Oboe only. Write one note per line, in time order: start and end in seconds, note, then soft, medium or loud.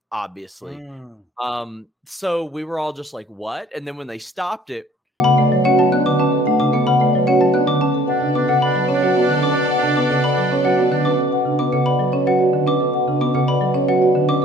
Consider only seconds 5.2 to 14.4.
8.09 8.28 D4 soft
8.37 8.56 D4 medium
8.65 8.85 D4 medium
8.94 9.13 D4 medium
9.21 9.41 D4 medium
9.49 9.69 D4 medium
9.78 9.97 D4 medium
10.05 10.25 D4 medium
10.34 10.54 D4 medium
10.63 10.82 D4 soft
10.90 11.10 D4 soft